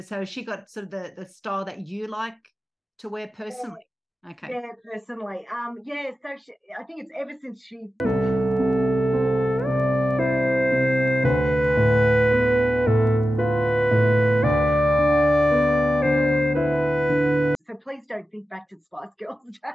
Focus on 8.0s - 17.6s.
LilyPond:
<<
  \new Staff \with { instrumentName = "Clarinet" } { \time 3/4 \key a \minor \tempo 4 = 57 a'4. d''8 c''4 | b'4. a'8 b'4 | d''4. c''8 b'4 | }
  \new Staff \with { instrumentName = "Grand piano" } { \clef bass \time 3/4 \key a \minor c,8 c8 c'8 c8 e'8 c8 | d,8 a,8 b8 a,8 f'8 a,8 | d,8 d8 b8 d8 e'8 d8 | }
>>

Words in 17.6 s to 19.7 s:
So please don't think back to Spice Girls